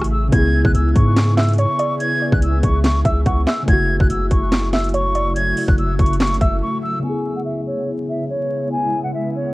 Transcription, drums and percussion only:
0.02 cross-stick loud
0.02 closed hi-hat medium
0.32 kick loud
0.32 closed hi-hat medium
0.65 kick loud
0.74 closed hi-hat medium
0.95 kick medium
0.95 closed hi-hat medium
1.16 snare loud
1.16 clap medium
1.16 closed hi-hat medium
1.37 snare loud
1.37 clap medium
1.37 closed hi-hat medium
1.43 closed hi-hat medium
1.49 closed hi-hat medium
1.53 closed hi-hat medium
1.58 closed hi-hat medium
1.79 closed hi-hat medium
2.00 closed hi-hat medium
2.32 kick loud
2.42 closed hi-hat medium
2.63 kick medium
2.63 closed hi-hat medium
2.84 snare loud
2.84 clap medium
2.84 closed hi-hat medium
3.05 kick medium
3.05 closed hi-hat medium
3.26 kick medium
3.26 closed hi-hat medium
3.47 snare loud
3.47 clap medium
3.68 kick loud
3.68 closed hi-hat medium
4.00 kick loud
4.10 closed hi-hat medium
4.31 kick medium
4.31 closed hi-hat medium
4.52 snare loud
4.52 clap medium
4.52 closed hi-hat medium
4.73 snare loud
4.73 clap medium
4.73 closed hi-hat medium
4.78 closed hi-hat medium
4.84 closed hi-hat medium
4.89 closed hi-hat medium
4.94 closed hi-hat medium
5.15 closed hi-hat medium
5.36 closed hi-hat medium
5.57 open hi-hat medium
5.68 kick loud
5.78 closed hi-hat medium
5.99 kick medium
5.99 closed hi-hat soft
6.06 closed hi-hat medium
6.13 closed hi-hat medium
6.20 snare loud
6.20 clap medium
6.20 closed hi-hat medium
6.27 closed hi-hat medium
6.34 closed hi-hat medium
6.41 kick medium
6.41 closed hi-hat medium

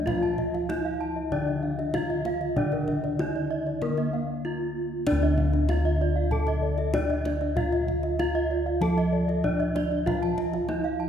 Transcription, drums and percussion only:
0.07 kendang low soft
0.23 kendang slap soft
0.38 kendang low soft
0.54 kendang slap soft
0.70 kendang high soft
1.32 kendang low soft
1.79 kendang slap soft
1.94 kendang high soft
1.94 kendang low soft
2.10 kendang slap soft
2.25 kendang high soft
2.41 kendang slap soft
2.56 kendang low soft
2.72 kendang slap soft
2.88 kendang low soft
3.04 kendang slap soft
3.19 kendang high soft
3.66 kendang slap soft
3.82 kendang high soft
3.82 kendang low soft
3.97 kendang slap soft
5.07 kendang low soft
5.22 kendang slap soft
5.38 kendang low soft
5.53 kendang slap soft
5.69 kendang high soft
6.31 kendang low soft
6.47 kendang slap soft
6.78 kendang slap soft
6.94 kendang high soft
6.94 kendang low soft
7.10 kendang slap soft
7.25 kendang high soft
7.41 kendang slap soft
7.57 kendang low soft
7.72 kendang slap soft
7.88 kendang low soft
8.03 kendang slap soft
8.19 kendang high soft
8.82 kendang high soft
8.82 kendang low soft
8.98 kendang slap soft
9.29 kendang slap soft
9.44 kendang low soft
9.60 kendang slap soft
9.76 kendang high soft
9.92 kendang slap soft
10.07 kendang low soft
10.23 kendang slap soft
10.38 kendang low soft
10.53 kendang slap soft
10.69 kendang high soft

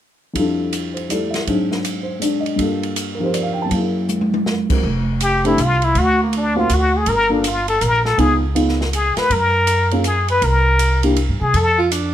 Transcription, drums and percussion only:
0.35 kick soft
0.35 ride soft
0.73 hi-hat pedal medium
0.73 ride medium
0.97 ride soft
1.10 hi-hat pedal soft
1.10 ride soft
1.34 snare soft
1.34 ride soft
1.47 kick soft
1.47 ride soft
1.72 snare soft
1.85 hi-hat pedal soft
1.85 ride medium
2.22 hi-hat pedal soft
2.22 ride soft
2.46 ride soft
2.59 kick soft
2.59 ride soft
2.83 ride soft
2.96 hi-hat pedal soft
2.96 ride medium
3.34 hi-hat pedal soft
3.34 ride medium
3.71 kick soft
3.71 ride soft
4.09 hi-hat pedal soft
4.09 high tom soft
4.21 high tom soft
4.34 high tom medium
4.46 snare soft
4.70 kick medium
4.70 crash medium
4.83 kick soft
5.21 hi-hat pedal soft
5.21 ride medium
5.45 ride soft
5.58 hi-hat pedal soft
5.58 ride medium
5.82 ride soft
5.95 kick soft
5.95 ride medium
6.33 ride soft
6.70 hi-hat pedal soft
6.70 ride medium
7.06 kick soft
7.06 ride medium
7.44 hi-hat pedal medium
7.44 ride medium
7.68 ride soft
7.81 hi-hat pedal soft
7.81 ride medium
8.05 snare soft
8.18 kick soft
8.18 ride soft
8.56 ride medium
8.69 snare soft
8.81 snare soft
8.93 hi-hat pedal soft
8.93 ride medium
9.17 snare soft
9.17 ride soft
9.30 kick soft
9.30 ride medium
9.67 hi-hat pedal medium
9.67 ride medium
9.91 ride soft
10.04 hi-hat pedal soft
10.04 ride medium
10.28 ride soft
10.42 kick soft
10.42 ride medium
10.79 hi-hat pedal medium
10.79 ride medium
11.03 ride soft
11.16 ride soft
11.54 kick soft
11.54 ride medium
11.92 hi-hat pedal medium
11.92 ride medium

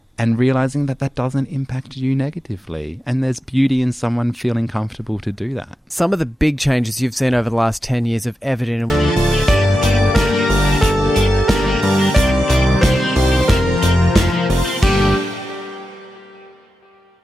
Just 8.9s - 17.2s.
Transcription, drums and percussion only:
9.16 open hi-hat medium
9.48 kick loud
9.48 closed hi-hat medium
9.83 closed hi-hat medium
10.16 kick loud
10.16 snare loud
10.16 closed hi-hat medium
10.50 open hi-hat medium
10.83 kick loud
10.83 closed hi-hat loud
11.16 closed hi-hat medium
11.49 kick loud
11.49 snare loud
11.49 closed hi-hat loud
11.82 open hi-hat medium
12.16 kick loud
12.16 closed hi-hat loud
12.50 closed hi-hat medium
12.83 kick loud
12.83 snare loud
12.83 closed hi-hat loud
13.16 open hi-hat loud
13.49 kick loud
13.49 snare medium
13.49 closed hi-hat medium
13.82 closed hi-hat medium
14.16 kick loud
14.16 snare loud
14.16 closed hi-hat loud
14.50 open hi-hat medium
14.83 kick loud
14.83 crash medium

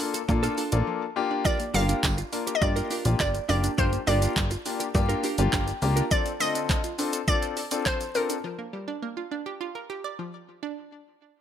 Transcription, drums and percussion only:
0.00 open hi-hat medium
0.00 shaker medium
0.14 closed hi-hat medium
0.14 shaker medium
0.29 kick loud
0.29 shaker medium
0.43 closed hi-hat medium
0.43 shaker medium
0.58 open hi-hat medium
0.58 shaker medium
0.72 closed hi-hat medium
0.72 shaker medium
1.45 kick loud
1.45 shaker medium
1.60 closed hi-hat medium
1.60 shaker soft
1.74 open hi-hat medium
1.74 shaker medium
1.89 closed hi-hat medium
1.89 shaker medium
2.03 kick loud
2.03 clap loud
2.03 tambourine loud
2.03 shaker medium
2.18 closed hi-hat medium
2.18 shaker medium
2.33 open hi-hat medium
2.33 shaker medium
2.47 closed hi-hat medium
2.47 shaker medium
2.62 kick loud
2.62 shaker medium
2.76 closed hi-hat medium
2.76 shaker medium
2.91 open hi-hat medium
2.91 shaker medium
3.05 closed hi-hat medium
3.05 shaker medium
3.20 kick loud
3.20 clap loud
3.20 tambourine medium
3.20 shaker medium
3.35 closed hi-hat medium
3.35 shaker medium
3.49 open hi-hat medium
3.49 shaker medium
3.64 closed hi-hat medium
3.64 shaker medium
3.78 kick loud
3.78 shaker medium
3.93 closed hi-hat medium
3.93 shaker medium
4.07 open hi-hat medium
4.07 shaker medium
4.22 closed hi-hat medium
4.22 shaker medium
4.36 kick loud
4.36 clap loud
4.36 shaker medium
4.51 closed hi-hat medium
4.51 shaker medium
4.66 open hi-hat medium
4.66 shaker medium
4.80 closed hi-hat medium
4.80 shaker medium
4.95 kick loud
4.95 shaker medium
5.09 closed hi-hat medium
5.09 shaker medium
5.24 open hi-hat medium
5.24 shaker medium
5.38 closed hi-hat medium
5.38 shaker medium
5.53 kick loud
5.53 clap loud
5.53 shaker medium
5.68 closed hi-hat medium
5.68 shaker medium
5.82 open hi-hat medium
5.82 shaker medium
5.97 closed hi-hat medium
5.97 shaker medium
6.11 kick loud
6.11 shaker medium
6.26 closed hi-hat medium
6.26 shaker soft
6.41 open hi-hat medium
6.41 shaker medium
6.55 closed hi-hat medium
6.55 shaker medium
6.70 kick loud
6.70 clap loud
6.70 shaker medium
6.84 closed hi-hat medium
6.84 shaker medium
6.99 open hi-hat medium
6.99 shaker medium
7.13 closed hi-hat medium
7.13 shaker medium
7.28 kick loud
7.28 shaker medium
7.43 closed hi-hat medium
7.43 shaker medium
7.57 open hi-hat medium
7.57 shaker medium
7.71 closed hi-hat medium
7.71 shaker medium
7.86 kick loud
7.86 clap loud
7.86 shaker medium
8.01 closed hi-hat medium
8.01 shaker medium
8.15 open hi-hat medium
8.15 shaker medium
8.30 closed hi-hat medium
8.30 shaker medium

